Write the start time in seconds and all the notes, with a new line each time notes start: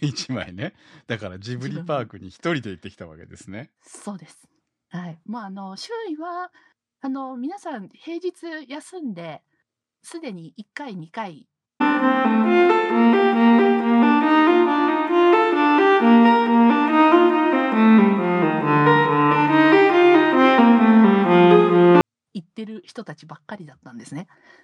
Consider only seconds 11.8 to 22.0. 11.80 D4
12.02 C4
12.25 A3
12.46 F4
12.69 A4
12.93 A#3
13.13 G4
13.35 A#3
13.58 G4
13.82 A#3
14.02 D4
14.24 D#4
14.46 F4
14.68 D4
14.88 D#4
15.10 F4
15.32 A4
15.55 D4
15.78 G4
16.03 A#3
16.25 A#4
16.49 A#3
16.70 D4
16.90 D#4
17.11 F4
17.32 D#4
17.52 C4
17.75 A3
17.98 G3
18.19 F3
18.42 D#3
18.64 D3
18.87 A#4
19.09 D3
19.31 D4
19.50 D#4
19.72 G4
19.92 F4
20.14 D#4
20.35 C4
20.58 A#3
20.80 A3
21.04 G3
21.26 F3
21.51 G#4
21.72 F3
21.94 D4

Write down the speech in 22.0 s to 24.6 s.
行ってる人たちばっかりだったんですね。